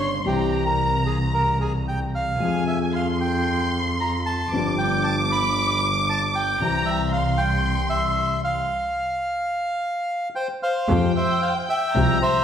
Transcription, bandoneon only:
0.00 0.11 C#5 medium
0.27 0.64 G4 medium
0.66 1.03 A#4 medium
1.06 1.18 G#4 medium
1.34 1.58 A#4 medium
1.61 1.73 G#4 medium
1.88 2.00 G5 medium
2.15 2.64 F5 medium
2.68 2.80 E5 medium
2.95 3.07 F5 medium
3.21 3.70 G5 medium
4.00 4.12 A#5 medium
4.26 4.75 A5 medium
4.78 5.05 G5 medium
5.04 5.16 A5 medium
5.32 5.80 B5 medium
6.10 6.21 A5 medium
6.35 6.90 G5 medium
6.86 7.11 E5 medium
7.12 7.41 F5 medium
7.38 7.88 G5 medium
7.90 8.41 E5 medium
8.44 10.29 F5 medium
10.35 10.48 C5 soft
10.35 10.47 G5 medium
10.63 11.12 C5 medium
10.63 11.12 F5 medium
11.16 11.40 C5 medium
11.16 11.40 E5 medium
11.42 11.54 C5 medium
11.42 11.54 F5 medium
11.69 12.18 E5 medium
11.69 12.18 G5 medium
12.22 12.44 C5 medium
12.22 12.44 E5 medium

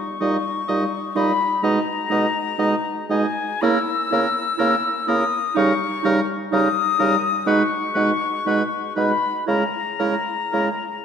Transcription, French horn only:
0.21 0.37 G3 medium
0.69 0.85 G3 medium
1.16 1.32 G3 medium
1.62 1.78 G#3 medium
2.10 2.26 G#3 medium
2.59 2.75 G#3 medium
3.09 3.25 G#3 medium
3.62 3.78 A#3 medium
4.12 4.28 A#3 medium
4.60 4.76 A#3 medium
5.08 5.24 A#3 medium
5.56 5.72 G3 medium
6.05 6.21 G3 medium
6.53 6.69 G3 medium
7.00 7.16 G3 medium
7.47 7.63 G#3 medium
7.95 8.11 G#3 medium
8.46 8.62 G#3 medium
8.97 9.13 G#3 medium
9.48 9.64 G#3 medium
10.00 10.16 G#3 medium
10.54 10.70 G#3 medium

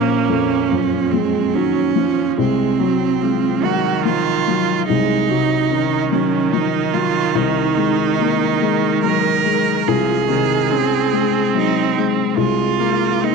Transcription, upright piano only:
0.00 2.35 A#1 medium
0.00 0.12 F3 soft
0.29 0.96 F2 soft
0.71 1.13 F#2 soft
1.13 1.80 F3 soft
1.55 1.96 D#3 soft
1.96 2.38 F3 soft
2.38 4.84 C2 medium
2.80 3.46 F#3 soft
3.22 3.63 G#3 soft
3.63 4.29 F#3 soft
4.05 4.47 F3 soft
4.48 5.13 F#3 soft
4.89 7.32 C2 medium
5.30 5.95 C3 soft
5.71 6.12 C#4 soft
6.12 6.78 F#3 soft
6.53 6.94 F3 soft
6.94 7.35 F#3 soft
7.35 9.83 C2 medium
7.77 8.43 G#3 soft
8.19 8.61 A#3 soft
8.61 9.29 G#3 soft
9.03 9.45 F#3 soft
9.45 10.12 G#3 soft
9.88 12.33 C2 medium
10.30 10.96 C3 soft
10.72 11.13 C#4 soft
11.12 11.79 G#3 soft
11.55 11.96 F#3 soft
11.98 12.38 G#3 soft
12.37 13.35 C2 medium
12.79 13.35 G#3 soft
13.22 13.35 A#3 soft

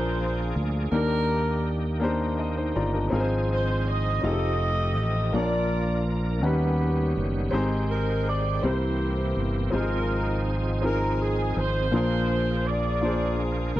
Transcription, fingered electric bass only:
0.00 0.52 A#1 medium
0.56 0.90 D2 medium
0.92 2.72 D#2 medium
2.76 3.10 G1 medium
3.12 4.19 G#1 medium
4.24 4.97 F1 medium
4.97 5.31 A1 medium
5.34 6.44 A#1 loud
6.44 7.13 D#2 loud
7.17 7.51 F#1 medium
7.53 8.59 G#1 medium
8.63 9.33 C2 medium
9.37 9.70 G1 medium
9.73 11.52 G#1 medium
11.57 11.90 G#1 medium
11.93 13.72 A#1 medium
13.76 13.80 D2 medium

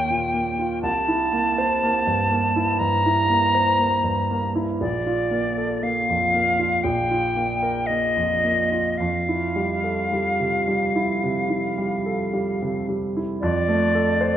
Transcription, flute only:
0.00 0.82 G5 medium
0.83 2.80 A5 medium
2.79 4.52 A#5 medium
4.80 5.85 D5 medium
5.83 6.85 F5 medium
6.83 7.88 G5 medium
7.87 8.99 D#5 medium
8.98 12.88 F5 medium
13.41 14.37 D5 medium

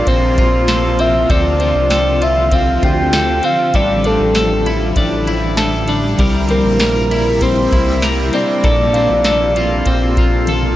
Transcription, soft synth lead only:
0.08 1.02 C5 loud
1.00 1.32 E5 loud
1.30 2.25 D5 loud
2.23 2.56 E5 loud
2.55 2.86 F5 loud
2.84 3.47 G5 loud
3.45 3.77 F5 loud
3.76 4.08 D5 loud
4.06 4.67 A4 medium
6.50 7.43 A#4 loud
7.42 8.03 C5 loud
8.34 10.44 D5 loud

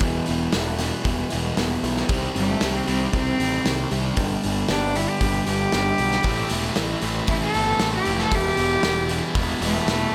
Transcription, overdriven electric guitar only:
0.01 0.27 E2 medium
0.01 0.27 B2 loud
0.01 0.28 E3 medium
0.28 0.51 E2 medium
0.28 0.52 B2 medium
0.28 0.53 E3 medium
0.53 0.78 E2 medium
0.53 0.78 B2 medium
0.53 0.79 E3 medium
0.79 1.04 E2 medium
0.79 1.05 B2 medium
0.79 1.06 E3 loud
1.05 1.31 E2 medium
1.05 1.31 B2 medium
1.05 1.31 E3 loud
1.32 1.57 E2 medium
1.32 1.57 B2 medium
1.32 1.57 E3 loud
1.58 1.82 E2 medium
1.58 1.82 B2 medium
1.58 1.83 E3 medium
1.83 2.08 E2 medium
1.83 2.08 B2 medium
1.83 2.09 E3 medium
2.10 2.34 C3 medium
2.10 2.35 G3 medium
2.10 2.35 C4 loud
2.35 2.61 C3 medium
2.35 2.62 G3 medium
2.35 2.61 C4 medium
2.62 2.86 C3 medium
2.62 2.87 G3 medium
2.62 2.86 C4 medium
2.87 3.12 C3 loud
2.87 3.13 G3 loud
2.87 3.13 C4 loud
3.13 3.38 C3 medium
3.13 3.38 G3 medium
3.13 3.39 C4 medium
3.40 3.64 C3 medium
3.40 3.64 G3 medium
3.40 3.65 C4 medium
3.65 3.90 C3 medium
3.65 3.90 G3 medium
3.65 3.90 C4 loud
3.91 4.16 C3 medium
3.91 4.16 G3 medium
3.91 4.16 C4 medium
4.17 4.43 G2 medium
4.17 4.43 D3 loud
4.17 4.43 G3 loud
4.44 4.68 G2 medium
4.44 4.69 D3 medium
4.44 4.69 G3 medium
4.69 4.95 G2 medium
4.69 4.95 D3 medium
4.69 4.96 G3 medium
4.96 5.21 G2 medium
4.96 5.22 D3 loud
4.96 5.22 G3 loud
5.22 5.46 G2 medium
5.22 5.47 D3 medium
5.22 5.47 G3 loud
5.47 5.72 G2 medium
5.47 5.73 D3 loud
5.47 5.73 G3 medium
5.73 5.99 G2 medium
5.73 5.99 D3 medium
5.73 5.99 G3 medium
6.00 6.24 G2 medium
6.00 6.24 D3 medium
6.00 6.24 G3 medium
6.25 6.49 A2 loud
6.25 6.51 E3 medium
6.25 6.50 A3 loud
6.51 6.75 A2 medium
6.51 6.76 E3 medium
6.51 6.77 A3 medium
6.76 7.02 A2 medium
6.76 7.03 E3 loud
6.76 7.03 A3 medium
7.03 7.28 A2 medium
7.03 7.28 E3 loud
7.03 7.29 A3 loud
7.29 7.53 A2 medium
7.29 7.53 E3 loud
7.29 7.54 A3 loud
7.54 7.78 A2 medium
7.54 7.78 E3 medium
7.54 7.79 A3 medium
7.79 8.04 A2 medium
7.79 8.04 E3 medium
7.79 8.05 A3 medium
8.05 8.30 A2 medium
8.05 8.30 E3 medium
8.05 8.30 A3 medium
8.31 8.56 E2 loud
8.31 8.56 B2 loud
8.31 8.57 E3 loud
8.57 8.81 E2 medium
8.57 8.82 B2 medium
8.57 8.82 E3 medium
8.82 9.07 E2 medium
8.82 9.08 B2 medium
8.82 9.08 E3 loud
9.08 9.33 E2 loud
9.08 9.34 B2 loud
9.08 9.34 E3 loud
9.35 9.60 E2 medium
9.35 9.60 B2 medium
9.35 9.60 E3 loud
9.61 9.86 E2 medium
9.61 9.87 B2 medium
9.61 9.87 E3 loud
9.87 10.13 E2 medium
9.87 10.13 B2 loud
9.87 10.13 E3 loud

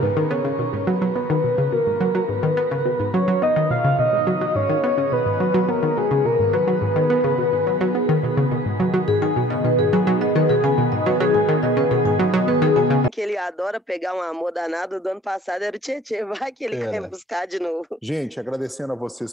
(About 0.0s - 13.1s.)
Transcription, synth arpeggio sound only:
0.02 0.10 G#2 medium
0.17 0.24 D#3 loud
0.31 0.35 B3 loud
0.45 0.53 C#3 loud
0.59 0.64 B2 medium
0.73 0.85 G#2 medium
0.87 0.95 F#3 loud
1.02 1.06 F#3 loud
1.16 1.20 B3 medium
1.30 1.38 D#3 loud
1.44 1.49 B2 medium
1.58 1.66 C#3 medium
1.72 1.77 B2 medium
1.86 1.98 G#2 medium
2.01 2.08 F#3 loud
2.15 2.19 F#3 loud
2.29 2.37 G#2 medium
2.43 2.51 D#3 loud
2.57 2.62 B3 loud
2.71 2.79 C#3 loud
2.85 2.90 B2 medium
3.00 3.11 G#2 medium
3.14 3.22 F#3 loud
3.28 3.33 F#3 loud
3.42 3.47 B3 medium
3.56 3.64 D#3 loud
3.70 3.75 B2 medium
3.84 3.92 C#3 loud
3.99 4.03 B2 medium
4.13 4.24 G#2 medium
4.27 4.35 F#3 loud
4.41 4.46 F#3 loud
4.55 4.63 G#2 medium
4.69 4.77 D#3 loud
4.84 4.88 B3 loud
4.98 5.06 C#3 loud
5.12 5.17 B2 medium
5.26 5.38 G#2 medium
5.40 5.48 F#3 loud
5.54 5.59 F#3 loud
5.69 5.73 B3 medium
5.83 5.90 D#3 loud
5.97 6.02 B2 medium
6.11 6.19 C#3 loud
6.25 6.30 B2 medium
6.39 6.51 G#2 medium
6.53 6.61 F#3 loud
6.68 6.72 F#3 loud
6.82 6.89 G#2 medium
6.96 7.04 D#3 loud
7.10 7.15 B3 loud
7.24 7.32 C#3 loud
7.38 7.43 B2 medium
7.52 7.64 G#2 medium
7.67 7.74 F#3 loud
7.81 7.85 F#3 loud
7.95 8.00 B3 medium
8.09 8.17 D#3 loud
8.23 8.28 B2 medium
8.37 8.45 C#3 loud
8.51 8.56 B2 medium
8.66 8.77 G#2 medium
8.80 8.88 F#3 loud
8.94 8.98 F#3 loud
9.08 9.16 G#2 medium
9.22 9.30 D#3 loud
9.36 9.44 B2 medium
9.50 9.58 C#3 loud
9.64 9.69 B2 medium
9.79 9.91 G#2 medium
9.93 10.01 F#3 loud
10.07 10.12 F#3 loud
10.21 10.26 B3 medium
10.35 10.43 D#3 loud
10.50 10.54 B2 medium
10.64 10.72 C#3 loud
10.78 10.83 B2 medium
10.92 11.04 G#2 medium
11.06 11.14 F#3 loud
11.20 11.25 F#3 loud
11.34 11.42 G#2 medium
11.49 11.56 D#3 loud
11.63 11.71 B2 medium
11.77 11.85 C#3 loud
11.91 11.96 B2 medium
12.05 12.17 G#2 medium
12.19 12.27 F#3 loud
12.34 12.38 F#3 loud
12.48 12.52 B3 medium
12.62 12.70 D#3 loud
12.76 12.81 B2 medium
12.90 12.98 C#3 loud
13.04 13.08 B2 medium

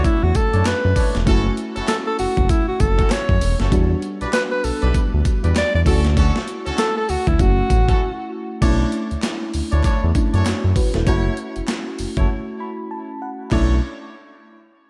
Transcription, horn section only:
0.53 0.70 D4 medium
0.53 0.70 E4 medium
0.53 0.70 A4 medium
0.53 0.70 C#5 medium
0.96 1.17 D4 medium
0.96 1.17 E4 medium
0.96 1.17 A4 medium
0.96 1.18 C#5 medium
1.26 1.48 C#4 loud
1.26 1.48 E4 medium
1.26 1.48 F#4 medium
1.26 1.48 A4 loud
1.75 1.92 C#4 medium
1.75 1.92 E4 medium
1.75 1.92 F#4 medium
1.75 1.92 A4 medium
2.98 3.14 C#4 medium
2.98 3.14 E4 medium
2.98 3.14 F#4 medium
2.98 3.15 A4 medium
3.59 3.75 C#4 medium
3.59 3.75 E4 medium
3.59 3.76 F#4 medium
3.59 3.76 A4 medium
4.21 4.37 D4 medium
4.21 4.37 E4 medium
4.21 4.37 G4 medium
4.21 4.37 B4 medium
4.82 4.98 D4 medium
4.82 4.98 E4 medium
4.82 4.98 G4 medium
4.82 4.98 B4 medium
5.43 5.59 D4 medium
5.43 5.59 E4 medium
5.43 5.59 G4 medium
5.43 5.59 B4 medium
5.86 6.07 C#4 medium
5.86 6.07 D4 medium
5.86 6.07 F#4 medium
5.86 6.07 A4 medium
6.16 6.38 C#4 loud
6.16 6.38 D4 medium
6.16 6.38 F#4 loud
6.16 6.38 A4 loud
6.66 6.82 C#4 medium
6.66 6.82 D4 medium
6.66 6.82 F#4 medium
6.66 6.82 A4 medium
7.88 8.00 C#4 medium
7.88 8.00 E4 medium
7.88 8.01 F#4 medium
7.88 8.01 A4 medium
8.62 8.90 D4 loud
8.62 8.90 E4 medium
8.62 8.91 A4 medium
8.62 8.91 C#5 loud
9.72 9.83 D4 medium
9.72 9.83 E4 medium
9.72 9.83 A4 medium
9.72 9.84 C#5 medium
9.84 10.05 D4 medium
9.84 10.05 E4 medium
9.84 10.05 A4 medium
9.84 10.05 C#5 medium
10.33 10.49 D4 medium
10.33 10.49 E4 medium
10.33 10.49 A4 medium
10.33 10.50 C#5 medium
11.06 11.35 E4 loud
11.06 11.35 F#4 medium
11.06 11.35 A4 loud
11.06 11.35 C#5 loud
12.17 12.29 E4 medium
12.17 12.29 F#4 medium
12.17 12.29 A4 medium
12.17 12.29 C#5 medium
13.51 13.75 D4 loud
13.51 13.75 E4 medium
13.51 13.76 A4 medium
13.51 13.76 C#5 loud

